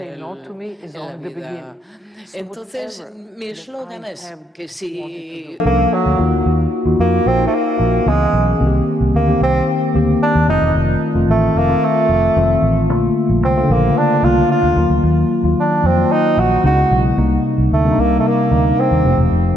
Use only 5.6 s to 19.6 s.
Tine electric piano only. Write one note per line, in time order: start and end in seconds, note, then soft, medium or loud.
5.60 5.65 F3 medium
5.60 5.65 A#3 medium
5.60 5.72 D4 medium
5.60 5.66 A4 medium
5.65 6.03 F3 medium
5.65 6.04 A#3 medium
5.65 5.72 C#4 medium
5.65 6.04 A4 medium
5.72 6.07 D4 medium
6.18 6.73 A#3 medium
6.18 6.73 D#4 medium
6.18 6.72 F4 medium
6.18 6.73 F#4 medium
6.86 7.24 A#3 medium
6.86 7.24 D#4 medium
6.86 7.24 F4 medium
6.86 7.25 F#4 medium
7.39 7.87 A#3 medium
7.39 7.87 D#4 medium
7.39 7.87 F4 medium
7.39 7.88 F#4 medium
8.06 8.45 E3 medium
8.06 8.45 B3 medium
8.06 8.45 C#4 medium
8.06 8.45 G#4 medium
8.60 9.08 D#3 medium
8.60 9.08 A#3 medium
8.60 9.08 C4 medium
8.60 8.67 F#4 medium
8.67 9.11 G4 medium
9.27 9.75 D#3 medium
9.27 9.75 A#3 medium
9.27 9.75 C4 medium
9.27 9.76 G4 medium
9.94 10.32 D#3 medium
9.94 10.33 A#3 medium
9.94 10.33 C4 medium
9.94 10.33 G4 loud
10.48 11.01 D#3 medium
10.48 11.02 A3 medium
10.48 11.02 C4 medium
10.48 11.02 F4 medium
11.14 11.53 D#3 medium
11.14 11.53 A3 medium
11.14 11.53 C4 medium
11.14 11.53 F4 medium
11.68 12.16 D#3 medium
11.68 12.16 A3 medium
11.68 12.16 C4 medium
11.68 12.16 F4 medium
12.36 12.74 D#3 medium
12.36 12.42 G3 soft
12.36 12.74 C4 medium
12.36 12.74 F4 medium
12.43 12.77 A3 medium
12.89 13.37 D3 medium
12.89 13.37 A3 medium
12.89 13.37 A#3 medium
12.89 13.37 F4 medium
13.56 13.63 C#3 medium
13.56 14.04 A3 medium
13.56 14.04 A#3 medium
13.56 14.04 F4 medium
13.63 14.07 D3 medium
14.23 14.61 D3 medium
14.23 14.62 A3 medium
14.23 14.62 A#3 medium
14.23 14.62 F4 medium
14.76 15.30 D#3 medium
14.76 15.30 F#3 medium
14.76 15.30 A#3 medium
14.76 15.30 F4 medium
15.43 15.82 D#3 medium
15.43 15.82 F#3 medium
15.43 15.82 A#3 medium
15.43 15.82 F4 medium
15.96 16.44 D#3 medium
15.96 16.45 F#3 medium
15.96 16.45 A#3 medium
15.96 16.45 F4 medium
16.64 17.02 C#3 medium
16.64 17.02 G#3 medium
16.64 17.02 B3 medium
16.64 16.71 D#4 medium
16.71 17.06 E4 medium
17.17 17.65 C3 medium
17.17 17.65 G3 medium
17.17 17.66 A#3 medium
17.17 17.66 D#4 medium
17.84 18.32 C3 medium
17.84 18.32 G3 medium
17.84 18.32 A#3 medium
17.84 17.91 D4 medium
17.92 18.36 D#4 medium
18.51 18.89 C3 medium
18.51 18.89 G3 medium
18.51 18.90 A#3 medium
18.51 18.90 D#4 medium
19.04 19.56 C3 medium
19.04 19.56 F3 medium
19.04 19.56 A3 medium
19.04 19.12 D4 medium
19.12 19.56 D#4 medium